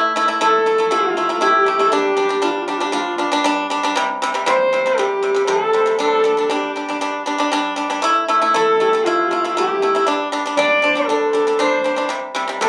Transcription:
Already playing: A3 E4
0.16 A3 E4
0.28 A3 E4
0.41 A3 E4 A4
0.66 A3 E4
0.78 A3 E4
0.91 A3 E4 F4
1.11 G4
1.15 A3 E4 F4
1.29 A3 E4
1.35 A4
1.41 A3 E4 G4
1.66 A3 E4
1.79 A3 E4
1.85 A4
1.92 G3 D4 G4
1.96 G4
2.17 G3 D4 G4
2.29 G3 D4
2.42 G3 D4 F4
2.52 G4
2.62 F4
2.68 G3 D4 G4
2.78 G3 D4 F4
2.86 G4
2.92 G3 D4 F4
3.18 G3 D4
3.32 G3 D4
3.44 G3 D4
3.70 G3 D4
3.83 G3 D4
3.96 C3 G3
4.22 C3 G3
4.34 C3 G3
4.46 C3 G3 C5
4.73 C3 G3
4.86 C3 G3
4.98 C3 G3 G4
5.23 C3 G3
5.35 C3 G3
5.45 C3 G3 A4 C5
5.50 A4
5.73 C3 G3 C5
5.86 C3 G3
5.99 G3 D4 A4
6.06 C5
6.14 A4
6.24 G3 D4
6.37 G3 D4
6.42 A4
6.49 G3 D4 G4
6.76 G3 D4
6.89 G3 D4
7.01 G3 D4
7.26 G3 D4
7.38 G3 D4
7.52 G3 D4
7.76 G3 D4
7.90 G3 D4
8.02 A3 E4
8.28 A3 E4
8.42 A3 E4
8.54 A3 E4 A4
8.77 A3 A4
8.81 E4 G4
8.93 A3 E4
9.05 A3 E4 F4
9.27 G4
9.31 A3 E4 F4
9.44 A3 E4
9.55 A3 E4 G4
9.59 G4
9.82 A3 E4
9.95 A3 E4
10.07 G3 D4
10.32 G3 D4
10.46 G3 D4
10.57 G3 D4 D5
10.82 G3 D4 C5
10.95 G3 D4
11.07 G3 D4 A4
11.27 C5
11.33 G3 D4 A4
11.47 G3 D4
11.58 G3 D4 C5
11.84 G3 D4 C5
11.96 G3 D4
12.09 C3 G3
12.35 C3 G3
12.48 C3 G3
12.61 C3 G3 A4

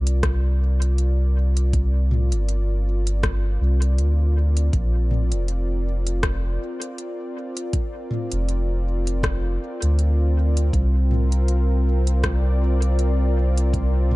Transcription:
Already playing: C2 C4 F4 A#4 D5
0.07 closed hi-hat
0.23 kick, cross-stick, closed hi-hat
0.82 closed hi-hat
0.98 closed hi-hat
1.57 closed hi-hat
1.73 kick, closed hi-hat
2.11 mid tom
2.31 G1, closed hi-hat
2.49 closed hi-hat
3.07 closed hi-hat
3.23 kick, cross-stick, closed hi-hat
3.61 C2
3.82 closed hi-hat
3.98 D2, closed hi-hat
4.57 closed hi-hat
4.73 A#1 C4, kick, closed hi-hat
5.11 mid tom
5.32 F1, closed hi-hat
5.48 closed hi-hat
6.07 closed hi-hat
6.23 kick, cross-stick, closed hi-hat
6.82 closed hi-hat
6.98 closed hi-hat
7.57 closed hi-hat
7.73 kick, closed hi-hat
8.11 mid tom
8.31 F1, closed hi-hat
8.49 closed hi-hat
9.07 closed hi-hat
9.23 kick, cross-stick, closed hi-hat
9.82 D2, closed hi-hat
9.99 closed hi-hat
10.57 closed hi-hat
10.73 C2, kick, closed hi-hat
10.86 F4
10.98 A#4
11.11 mid tom
11.32 closed hi-hat
11.48 closed hi-hat
12.07 D5, closed hi-hat
12.23 kick, cross-stick, closed hi-hat
12.82 closed hi-hat
12.99 closed hi-hat
13.58 closed hi-hat
13.74 kick, closed hi-hat
14.11 mid tom

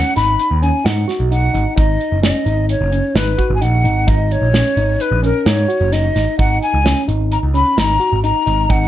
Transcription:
Already playing: C#4 F#5
0.16 G#1 D#4 B5, snare, closed hi-hat
0.39 closed hi-hat
0.51 D#2
0.62 C#4 G#5, closed hi-hat
0.84 G#2 D#4 F#5, snare, closed hi-hat
1.08 F#4, snare, closed hi-hat
1.20 B1
1.31 D#4 F#5, closed hi-hat
1.54 G#1 D#4, closed hi-hat
1.76 G#1 D#4 D#5, kick, closed hi-hat
2.01 closed hi-hat
2.12 F#1
2.22 C#4 D#5, snare, closed hi-hat
2.46 G#1 D#4, closed hi-hat
2.69 C#5, closed hi-hat
2.81 F#1
2.92 C#4, closed hi-hat
3.15 G#1 D#4 B4, snare, closed hi-hat
3.38 F#4, kick, closed hi-hat
3.50 G#1
3.55 G#5
3.61 A#1 D#4 F#5, closed hi-hat
3.84 G#1 D#4, closed hi-hat
4.07 G#1 D#4 D#5, kick, closed hi-hat
4.31 C#5, closed hi-hat
4.42 A#1
4.53 C#4, snare, closed hi-hat
4.77 G#1 D#4, closed hi-hat
5.00 B4, closed hi-hat
5.12 A#1
5.23 C#4 A#4, closed hi-hat
5.46 G#2 D#4 C#5, snare, closed hi-hat
5.68 F#4, closed hi-hat
5.81 F#1
5.92 D#4 D#5, snare, closed hi-hat
6.16 G#1 D#4, snare, closed hi-hat
6.39 G#1 D#4 F#5, kick, closed hi-hat
6.62 G#5, closed hi-hat
6.74 C#2
6.85 C#4, snare, closed hi-hat
7.08 G#1 D#4, closed hi-hat
7.32 A#5, closed hi-hat
7.43 C#2
7.54 C#4 B5, closed hi-hat
7.77 G#1 D#4 A#5, snare, closed hi-hat
8.00 F#4, closed hi-hat
8.13 G#1
8.23 D#4 A#5, closed hi-hat
8.46 G#1 D#4, closed hi-hat
8.69 G#1 D#4 F#5, kick, closed hi-hat

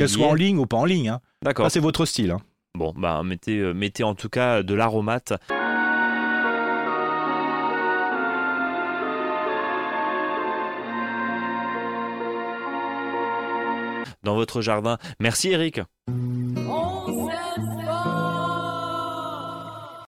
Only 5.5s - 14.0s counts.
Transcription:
Already playing: C#2 C#3 G#3 F4 G#4 C#5 C#6
5.59 D#2 C#4 D#4 F#4 F#5 A#5
6.01 A#2
6.43 F#4 A#4 F5
6.86 C#4 F#4 A#4 D#5 A#5
7.27 C#4
7.69 F#4 A#4
7.73 F#5
8.11 F1 F2 F4 F#4 A5
8.15 D#4 F5
8.57 C3
9.01 F#4 A4 D#5
9.45 A1 A2 F#4 A4 C#5
9.91 D#4
10.35 F#4 A4 C5
10.81 A#1 A#2 C#4 F4 C5 A#5
11.28 F3
11.75 F4 A#4
12.20 C#4 F4 A#4 A#5
12.66 C#4
13.13 F4 A#4
13.62 A#2

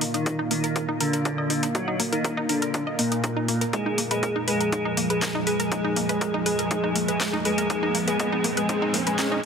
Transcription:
Already playing: A#2 A#3 F5
0.01 D#4, open hi-hat
0.14 D#3 D#4, closed hi-hat
0.26 D#4, kick, closed hi-hat
0.39 D#4
0.51 D#3 A#3 D#4, open hi-hat
0.64 A#4, closed hi-hat
0.76 A#4, kick, closed hi-hat
0.89 D#4
1.00 D3 D4 A#4, open hi-hat
1.13 A#4, closed hi-hat
1.25 D4, kick, closed hi-hat
1.38 D#5
1.50 D#4, open hi-hat
1.63 D#4, closed hi-hat
1.75 F#3 D#4 F#4, kick, closed hi-hat
1.88 D#4
2.00 A#3, open hi-hat
2.13 D#3 D#4 A#4, closed hi-hat
2.24 A#4, kick, closed hi-hat
2.37 D#4
2.49 D3 D4 A#4, open hi-hat
2.62 A#4, closed hi-hat
2.74 D4, kick, closed hi-hat
2.87 D#5
2.99 A#2 A#3 D#4, open hi-hat
3.12 D#4, closed hi-hat
3.24 D#4, kick, closed hi-hat
3.37 D#4
3.48 A#3, open hi-hat
3.61 A#4, closed hi-hat
3.73 F3 G#3 D#4 G#4, kick, closed hi-hat, riser
3.86 D#4
3.98 A#3, open hi-hat
4.11 G#3 G#4 B4, closed hi-hat, mid tom
4.23 A#4, kick, closed hi-hat
4.36 D#4
4.48 G#3 G#4 B4, open hi-hat
4.60 A#4, closed hi-hat
4.72 G#3 D#4 G#4, kick, closed hi-hat
4.85 D#4
4.97 A#3, open hi-hat
5.10 G#3 G#4 B4, closed hi-hat
5.22 A#4, kick, snare, closed hi-hat
5.35 D#4, mid tom
5.47 G#3 G#4 B4, open hi-hat
5.60 A#4, closed hi-hat
5.72 G#3 D#4 G#4, kick, closed hi-hat
5.84 D#4
5.96 A#3, open hi-hat
6.09 G#3 G#4 B4, closed hi-hat, mid tom
6.21 A#4, kick, closed hi-hat
6.34 D#4
6.46 G#3 G#4 B4, open hi-hat
6.59 A#4, closed hi-hat
6.71 G#3 D#4 G#4, kick, closed hi-hat
6.84 D#4
6.96 A#3, open hi-hat
7.08 G#3 G#4 B4, closed hi-hat
7.20 A#4, kick, snare, closed hi-hat
7.33 D#4
7.45 G#3 G#4 B4, open hi-hat
7.58 A#4, closed hi-hat, mid tom
7.70 G#3 D#4 G#4, kick, closed hi-hat
7.83 D#4
7.95 A#3, open hi-hat
8.08 G#3 G#4 B4, closed hi-hat, mid tom
8.19 G#3 D#4 G#4, kick, closed hi-hat
8.32 D#4
8.44 A#3, open hi-hat
8.57 G#3 G#4 B4, closed hi-hat
8.69 G#3 D#4 G#4, kick, closed hi-hat
8.82 D#4
8.94 A#3, open hi-hat
9.07 G#3 G#4 B4, closed hi-hat
9.19 G#3 D#4 G#4, kick, snare, closed hi-hat
9.31 D#4, mid tom

